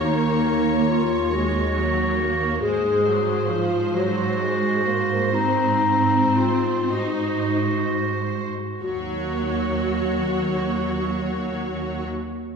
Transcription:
Already playing: D#2 A#3 C#5
0.04 D#4
0.90 F4
1.33 G#3 F#4
1.77 F#3
2.20 A#3
2.62 G#2 G#3 G#4 C5
3.07 F#3
3.51 F3
3.94 F#3 F#4
4.40 G#3
4.87 A#3
5.34 C4 D#4
6.37 F4
6.93 D#4 F#4
8.83 D#2 F#3 F#4 C#5

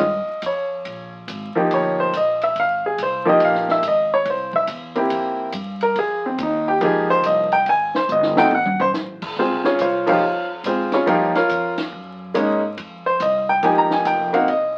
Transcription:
Already playing: D#5
0.00 G2
0.28 muted upright bass stroke
0.42 F2, kick, hi-hat pedal, ride
0.46 C#5
0.85 A#1, kick, ride
1.28 G#1, kick, hi-hat pedal, ride
1.55 F3 A#3 D#4 G4, muted upright bass stroke
1.70 G1 C#5, kick, ride
2.00 C5
2.13 A#1, kick, hi-hat pedal, ride
2.17 D#5
2.41 E5, ride
2.55 G#1, kick, ride
2.60 F5
2.86 G#4
2.98 C2, kick, hi-hat pedal, ride
3.03 C5
3.25 F3 A#3 D#4 G4 D#5
3.40 A#1, kick, ride
3.45 F5
3.55 snare
3.69 E5, snare
3.82 G#1, kick, hi-hat pedal, ride
3.88 D#5
4.14 C#5
4.25 C2, kick, ride
4.30 C5
4.53 E5, kick
4.67 E2, kick, hi-hat pedal, ride
4.95 A#3 C4 E4 G4, ride
5.10 F2, kick, ride
5.52 G2, kick, hi-hat pedal, ride
5.81 A#4, ride
5.96 F2 G#4, kick, ride
6.26 C4
6.38 D#2, kick, hi-hat pedal, ride
6.43 D#4
6.68 G4
6.81 C#2 F3 A#3 D#4 G4, kick, ride
6.85 G#4
7.10 C5
7.23 C2 D#5, kick, hi-hat pedal, ride
7.52 G5, ride
7.66 G#1 G#5, kick, ride
7.95 C5, snare
8.08 G1 D#5, hi-hat pedal
8.23 snare
8.37 A3 C4 D#4 F#4 G5, snare
8.51 G#1 F#5, high tom
8.65 mid tom
8.80 C5, floor tom
8.94 A1, snare, hi-hat pedal
9.22 kick, crash
9.36 C#2 C4 F4 G#4 C5, kick
9.52 C2
9.64 G#1 C#4 F4 G#4 C#5, snare
9.79 C2 F4 C5 C#5 F5, kick, hi-hat pedal, ride
10.06 F3 A#3 D#4 F4 G4 C5 C#5 F5, kick, crash
10.22 F2
10.64 G#2 C4 F4 G#4 C5, kick, hi-hat pedal, ride
10.92 C#4 F4 G#4 C#5, snare, ride
11.06 G2 F3 A#3 D#4 F4 G4 A#4 C#5 F5, kick, ride
11.35 F4 A#4 C#5 F5, muted upright bass stroke, snare, ride
11.49 F2, kick, hi-hat pedal, ride
11.78 snare, ride
11.92 F#2, kick
12.34 G#2 G#3 A#3 C#4 D#4, kick, hi-hat pedal, ride
12.77 F2, kick, ride
13.06 C5
13.20 C2 D#5, kick, hi-hat pedal, ride
13.49 G5
13.63 G#1 F3 A#3 D#4 G4 G#5, kick, ride
13.78 A#5
13.91 G#5, snare
14.05 F1 G5, kick, hi-hat pedal, ride
14.33 A#3 C4 D#4 F#4 F5, ride
14.48 C2 D#5, kick, ride

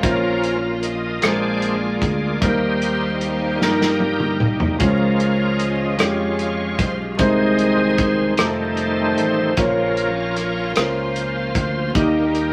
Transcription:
Already playing: F3 C#4 F4
0.01 A#1 A#2 F3 A#3 C#4 F4 A#4 C5, kick, closed hi-hat
0.11 C#5
0.43 closed hi-hat
0.83 D#5, closed hi-hat
1.22 A#1 A#2 G#3 C4 D4 F4 G#4 A#4 D5, cross-stick, closed hi-hat
1.29 D4
1.62 closed hi-hat
2.02 D2, kick, closed hi-hat
2.41 D#2 D#3 G3 A#3 D#4 G4 A#4 C5, kick, closed hi-hat
2.82 closed hi-hat
3.21 closed hi-hat
3.60 G2 F3 A#3 D#4 G4 A#4, snare
3.66 G3
3.81 snare
4.00 high tom
4.20 mid tom
4.40 C2, mid tom
4.60 floor tom
4.78 C#2 C#3 F3 G#3 C#4 F4 A#4 C#5, kick, closed hi-hat
5.20 closed hi-hat
5.59 D#5, closed hi-hat
5.98 F2 G#3 C#4 F4 G4 C#5, cross-stick, closed hi-hat
6.39 closed hi-hat
6.79 B1 C5, kick, closed hi-hat
7.17 C2 C3 D#3 G#3 C4 D#4 G#4 C5 D#5, kick, closed hi-hat
7.59 closed hi-hat
7.98 kick, closed hi-hat
8.37 F1 D#3 F3 G3 A3 C4 D#4 F4 A4 C5, cross-stick, closed hi-hat
8.77 D#4 A4 C5, closed hi-hat
9.18 A1, closed hi-hat
9.57 A#1 A#2 C#3 F3 A#3 C#4 F4 A#4 C#5, kick, closed hi-hat
9.97 closed hi-hat
10.36 cross-stick, closed hi-hat
10.76 C#2 A#3 C#4 F4 A#4 C5, cross-stick, closed hi-hat
11.16 closed hi-hat
11.55 D2, kick, closed hi-hat
11.94 D#2 D#3 G3 A#3 D#4 G4 A#4 D#5, kick, closed hi-hat
12.35 closed hi-hat

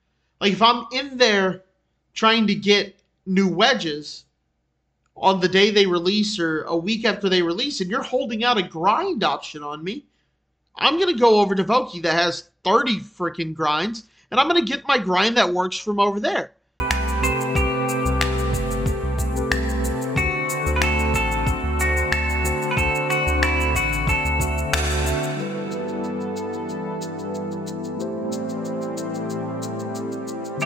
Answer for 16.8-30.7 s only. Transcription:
Already playing: C3 A3 C4 G4 B4
16.90 C2, finger snap, shaker
17.08 shaker
17.22 C3 C4 G4 B4 C5, shaker
17.41 shaker
17.55 C2 C3 C4 G4 B4, kick, shaker
17.89 shaker
18.03 C2 C3 C4 G4, shaker
18.07 B4
18.21 finger snap, shaker
18.38 shaker
18.53 G1, kick, shaker
18.71 shaker
18.86 kick, shaker
19.03 C2
19.19 kick, shaker
19.33 C3 C4 G4, shaker
19.38 B4
19.51 C2, finger snap, shaker
19.69 shaker
19.85 shaker
20.02 shaker
20.15 D2 D3 D4 F#4 C5, kick, shaker
20.50 shaker
20.63 D2 D3 D4 F#4, shaker
20.68 C5
20.76 B4
20.82 A4, finger snap, shaker
20.99 shaker
21.14 A1 A4, kick, shaker
21.31 shaker
21.47 kick, shaker
21.63 D2
21.80 F#4, shaker
21.97 shaker
22.12 D2 A4, finger snap, shaker
22.30 shaker
22.44 D3 D4 F#4 C5, shaker
22.62 shaker
22.71 B4
22.76 D2 D3 D4 F#4 A4 C5, kick, shaker
22.95 shaker
23.10 F#4, finger snap, shaker
23.24 D2 D3 D4 F#4, shaker
23.29 C5
23.43 E4, finger snap, shaker
23.60 shaker
23.75 A1 F#4, kick, shaker
23.93 shaker
24.07 A4, kick, shaker
24.24 D2, shaker
24.39 D3 D4 F#4 E5, kick, shaker
24.58 shaker
24.73 D2, finger snap, shaker
24.91 shaker
25.04 D3 D4 F#4 E5, shaker
25.23 shaker
25.36 G2 E3 G3 B3 E4 A4, shaker
25.40 B4
25.71 shaker
25.88 shaker
26.04 shaker
26.21 shaker
26.37 shaker
26.53 shaker
26.69 shaker
27.02 shaker
27.19 shaker
27.34 shaker
27.51 shaker
27.67 shaker
27.84 shaker
27.97 A2 G3 A3 C4 E4 G4, shaker
28.01 C5
28.32 shaker
28.49 shaker
28.65 shaker
28.82 shaker
28.98 shaker
29.14 shaker
29.30 shaker
29.63 shaker
29.79 shaker
29.95 shaker
30.12 shaker
30.28 shaker
30.45 shaker
30.57 D2 C3 D3 G3 C4 E4, shaker
30.62 G4 E5

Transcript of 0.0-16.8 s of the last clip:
Like, if I'm in there trying to get new wedges on the day they release or a week after they release, and you're holding out a grind option on me, I'm going to go over to Vokey that has 30 freaking grinds, and I'm going to get my grind that works from over there.